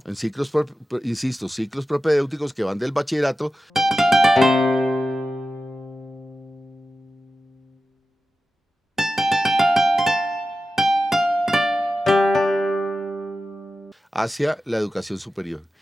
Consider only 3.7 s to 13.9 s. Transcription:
3.70 5.06 F3 soft
3.76 3.91 G5 medium
3.91 4.12 G5 soft
3.98 5.43 F5 medium
4.12 5.47 G5 medium
4.24 5.84 D5 medium
4.36 7.74 C3 soft
4.41 6.76 C5 medium
8.98 9.31 A5 medium
9.18 9.45 G5 medium
9.32 10.06 A5 medium
9.45 9.76 G5 medium
9.59 11.04 F5 medium
9.76 10.78 G5 medium
9.98 11.12 C6 soft
10.06 11.32 A5 medium
10.78 12.13 G5 medium
11.12 11.47 F5 medium
11.48 12.92 F5 soft
11.53 13.13 D5 medium
12.06 13.92 G3 soft
12.06 13.92 G4 medium
12.35 13.92 D4 soft

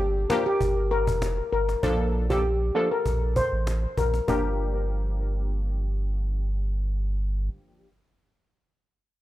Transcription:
0.00 0.26 G1 loud
0.30 0.43 F3 medium
0.30 0.44 A#3 medium
0.30 0.44 D4 medium
0.30 0.44 G4 medium
0.30 0.41 A#4 medium
0.30 cajon slap loud
0.46 0.56 G4 medium
0.60 1.09 G1 loud
0.60 cajon bass medium
0.91 1.02 A#4 medium
1.07 1.42 F1 medium
1.07 cajon bass loud
1.22 cajon slap loud
1.53 1.76 G1 medium
1.53 1.63 A#4 medium
1.69 cajon slap medium
1.83 2.71 A#1 loud
1.83 2.26 F3 medium
1.83 2.26 A#3 medium
1.83 2.26 D4 medium
1.83 2.26 A4 loud
1.83 cajon bass loud
2.30 2.42 F3 medium
2.30 2.42 A#3 medium
2.30 2.42 D4 medium
2.30 2.40 G4 medium
2.30 2.42 A4 medium
2.30 cajon bass medium
2.75 2.88 F3 medium
2.75 2.88 A#3 medium
2.75 2.88 D4 medium
2.75 2.86 A4 medium
2.75 2.89 A4 medium
2.91 3.01 A#4 medium
3.06 3.41 A#1 loud
3.06 cajon bass medium
3.36 3.47 C5 medium
3.36 cajon bass medium
3.52 3.86 A1 loud
3.67 cajon slap loud
3.97 4.21 A#1 medium
3.97 4.08 A#4 medium
3.97 cajon bass medium
4.14 cajon slap medium
4.28 7.49 G1 loud
4.28 7.86 F3 medium
4.28 7.87 A#3 medium
4.28 7.87 D4 medium
4.28 7.87 G4 loud
4.28 6.08 A#4 medium
4.28 cajon bass loud

